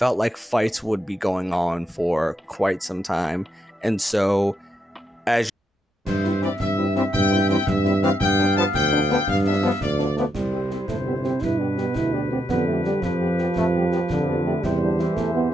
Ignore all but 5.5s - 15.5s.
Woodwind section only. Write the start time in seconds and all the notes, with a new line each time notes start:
6.07 C4 E5
8.22 B3 F5
10.35 E4 C5
11.43 G4 B4
12.50 G4 B4
13.04 G4 B4
14.64 G4 C5